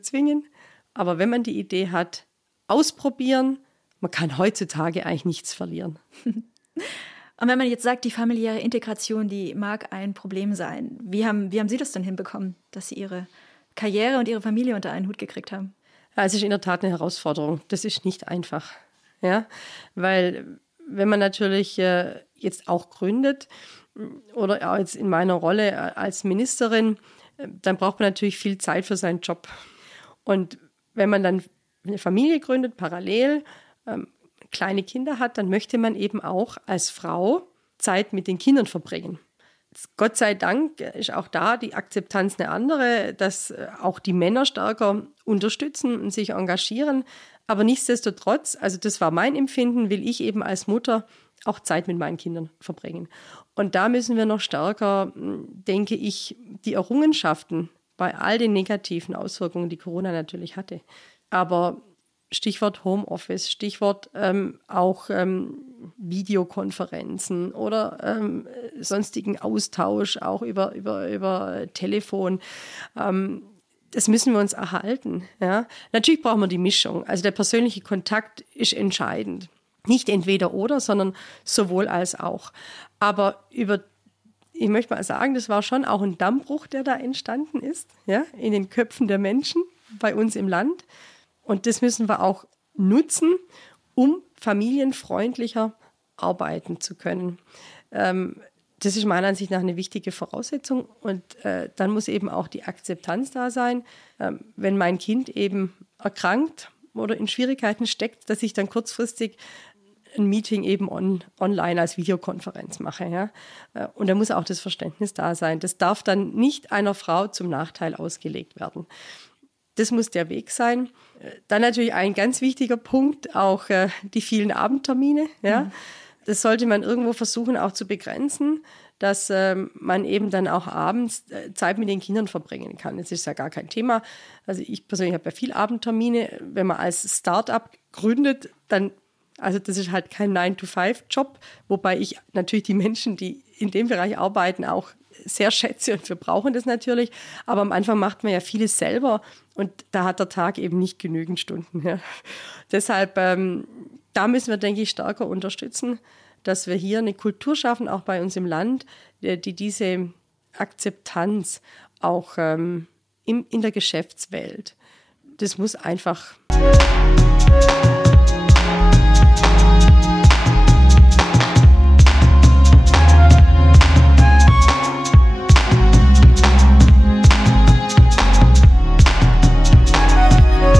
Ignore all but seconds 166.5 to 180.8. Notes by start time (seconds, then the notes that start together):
Already playing: F1 D#3 C#4 F#4
166.52 shaker
166.60 C#5
166.74 kick, shaker
166.81 clap
167.03 D#1
167.18 low bongo, shaker
167.40 shaker
167.47 C#5, kick
167.61 shaker
167.69 clap
167.83 low bongo, shaker
168.05 low bongo, shaker
168.13 F3 D#4 G#4, kick
168.27 shaker
168.49 kick, shaker
168.57 clap
168.79 F1
168.93 low bongo, shaker
169.01 G#1
169.15 shaker
169.22 kick
169.37 shaker
169.44 clap
169.58 shaker
169.81 shaker
169.88 kick
170.02 shaker
170.24 kick, shaker
170.32 clap
170.46 low bongo, shaker
170.54 F1
170.68 low bongo, shaker
170.76 C2
170.90 shaker
170.97 kick
171.12 shaker
171.20 clap
171.34 low bongo, shaker
171.41 clap
171.56 low bongo, shaker
171.63 C#2 C#3 C4 F4, kick
171.99 kick, shaker
172.07 clap
172.22 low bongo, shaker
172.29 C#2
172.43 low bongo, shaker
172.65 shaker
172.73 kick, low bongo
172.87 shaker
172.94 D#2 G#5, clap
173.08 G#5, shaker
173.17 F5
173.31 F5, low bongo, shaker
173.38 kick
173.74 kick, shaker
173.82 clap
173.96 low bongo, shaker
174.04 C#2
174.18 G#5, low bongo, shaker
174.40 shaker
174.47 C#6, kick, low bongo
174.62 shaker
174.69 clap
174.83 shaker
175.05 shaker
175.13 G#3 C4 F#4, kick
175.49 kick, shaker
175.57 clap
175.71 low bongo, shaker
175.79 G#1
175.93 low bongo, shaker
176.01 C2
176.15 shaker
176.23 kick, low bongo
176.37 shaker
176.44 clap
176.59 shaker
176.80 low bongo, shaker
176.88 G#4, kick
177.24 kick, shaker
177.32 clap
177.46 low bongo, shaker
177.54 G#1
177.68 low bongo, shaker
177.90 shaker
177.97 kick, low bongo
178.11 shaker
178.19 F#1, clap
178.34 shaker
178.41 C2, low bongo
178.55 shaker
178.63 D#1 D#3 C#4 F#4 D#5, kick
178.99 kick, shaker
179.07 clap
179.22 low bongo, shaker
179.29 D#1
179.43 low bongo, shaker
179.65 shaker
179.73 kick, low bongo
179.87 shaker
179.94 F1 G#5, clap
180.09 G#5, shaker
180.16 F#5
180.30 F#5, low bongo, shaker
180.38 kick
180.60 C#5
180.74 kick, shaker